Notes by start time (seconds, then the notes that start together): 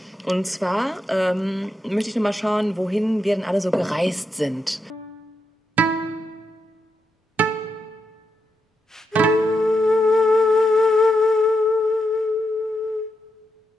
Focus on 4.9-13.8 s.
Already playing: D4 E4
5.78 E4
7.39 A4
9.13 A3 A4
9.19 E4
9.23 A4